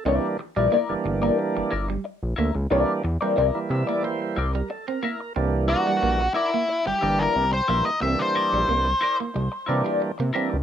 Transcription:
X:1
M:4/4
L:1/16
Q:1/4=90
K:Cmix
V:1 name="Lead electric guitar"
z16 | z16 | z2 ^F4 E3 G2 B2 c2 _e | e c6 z8 z |]
V:2 name="Clean electric guitar"
[EBd] z2 [EBd] [EBd] z2 [EBd] z2 [EBd] z3 [EBe] z | [EBd] z2 [EBd] [EBd] z2 [EBd] z2 [EBd] z3 [EBe] z | z2 [EBd] z3 [EBd] z3 [EBd] [EBd] z2 [EBe] z | z2 [EBd] z3 [EBd] z3 [EBd] [EBd] z2 [EBe] z |]
V:3 name="Clean electric guitar"
C z2 G, B, z2 B, z G, z G, z2 B, z | C z2 G, G, z2 B, G, z2 G, z C B, z | C z2 G, B, z2 B, z G, z G, z2 B, z | C z2 G, B, z2 B, G, z2 G, z B, C z |]
V:4 name="Tonewheel organ"
z16 | z6 e d c c2 B A B3 | z16 | z16 |]
V:5 name="Tonewheel organ"
[E,G,B,D]2 z [E,G,B,D] z [E,G,B,D]4- [E,G,B,D] z6 | [E,G,B,D]2 z [E,G,B,C] z [E,G,B,E]4- [E,G,B,E] z6 | [E,G,B,D]4- [E,G,B,D] z4 z [E,G,B,D]3 z [E,G,B,E] z | [E,G,B,CD]4- [E,G,B,CD] z4 z [E,G,B,D]3 z [E,G,B,D] z |]
V:6 name="Analog synth bass" clef=bass
C,, z2 B,,, z G,,, G,,,2 z G,,, G,,,2 z B,,, D,, _D,, | C,, z E,, z C,, z C, z3 C,,2 z4 | C,,3 z B,,,2 z3 G,,, G,,,2 C,,2 B,,, z | C,, z2 B,,, C,,2 z2 C,, z C, z2 C, z _D,, |]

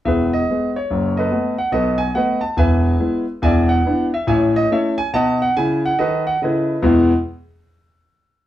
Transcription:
X:1
M:4/4
L:1/8
Q:"Swing" 1/4=142
K:E
V:1 name="Grand piano"
[GBe] d2 c2 [ABd]2 f | [ABd] g [Bdf] a [Beg]3 z | [=deg] f2 e [ceg] ^d [Ace] g | [dfa] f g f [ABd] f [ABd]2 |
[E,,B,,G,B,EGe] z6 z |]
V:2 name="Grand piano"
[E,,,E,,]2 [G,B,G]2 [F,,,F,,]2 [A,B,F]2 | [B,,,B,,]2 [A,B,F]2 [E,,,E,,]2 [G,B,E]2 | [E,,,E,,]2 [B,=DE]2 [A,,,A,,]2 [A,CE]2 | [B,,D]2 [C,E]2 [D,F]2 [C,E]2 |
z8 |]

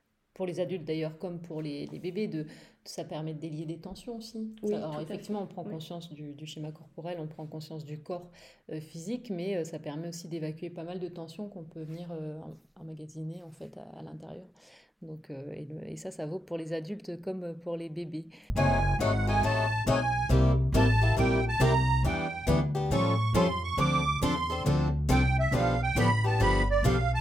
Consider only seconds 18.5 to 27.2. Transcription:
X:1
M:4/4
L:1/8
Q:"Swing" 1/4=138
K:Dm
V:1 name="Accordion"
_a2 ^f a =a2 _a2 | z2 a2 g a b2 | g2 z2 ^c'2 =c' ^c' | d'2 c'2 z2 g e |
f g =b a b d f a |]
V:2 name="Steel-string acoustic guitar"
[C,^F,A,^D^F] z [C,F,A,DF] [A,DF] [C,F,A,DF] z [C,F,A,DF] z | [C,G,B,EG] z [C,G,B,EG] [B,EG] [C,G,B,EG] z [C,G,B,EG] z | [E,=B,DG] z [E,B,DG] [B,DG] [^E,G,^C^EA] z [E,G,CEA] z | [D,F,CDA] z [D,F,CDA] [CDA] [D,F,CDA] z [D,F,CDA] z |
[D,F,=B,DG] z [D,F,B,DG] [B,DG] [D,F,B,DG] z [D,F,B,DG] z |]
V:3 name="Steel-string acoustic guitar"
z8 | [C,G,B,EG] z [C,G,B,EG] z [C,G,B,EG] z [C,G,B,EG] z | [E,G,DE=B] z [E,G,DEB] z [^E,G,^C^EA] z [E,G,CEA] z | [D,F,CDA] z [D,F,CDA] z [D,F,CDA] z [D,F,CDA] z |
[D,F,=B,DG] z [D,F,B,DG] z [D,F,B,DG] z [D,F,B,DG] z |]
V:4 name="Upright bass" clef=bass
^F,,,2 _A,,,2 =A,,,2 =B,,,2 | C,,2 A,,,2 B,,,2 C,,2 | E,,2 D,,2 A,,2 ^E,,2 | D,,2 E,,2 D,,2 C,,2 |
=B,,,2 A,,,2 G,,,2 B,,,2 |]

